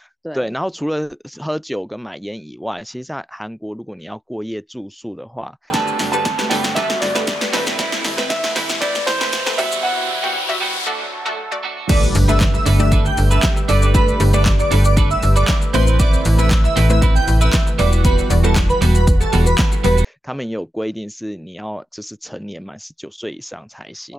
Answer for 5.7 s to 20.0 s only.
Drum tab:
CC |----------------|----------------|----------------|x---------------|
HH |x-o-x-o-x-o-x-o-|x-o-x-o-x-o-x-o-|----------------|x-o-x-o-x-o-x-o-|
SH |xxxxxxxxxxxxxxxx|xxxxxxxxxxxxxxxx|----------------|xxxxxxxxxxxxxxxx|
CP |----------------|----------------|----------------|----x-------x---|
SD |o-o-oooooooooooo|oooooooooooooo--|----------------|----o-------o---|
BD |o---o---o---o---|o---o---o-------|----------------|o---o---o---o---|

CC |----------------|----------------|----------------|
HH |x-o-x-o-x-o-x-o-|x-o-x-o-x-o-x-o-|x-o-x-o-x-o-x-o-|
SH |xxxxxxxxxxxxxxxx|xxxxxxxxxxxxxxxx|xxxxxxxxxxxxxxxx|
CP |----x-------x---|----x-------x---|----x-------x---|
SD |----o-------o---|----o-------o---|----o-------o---|
BD |o---o---o---o---|o---o---o---o---|o---o---o---o---|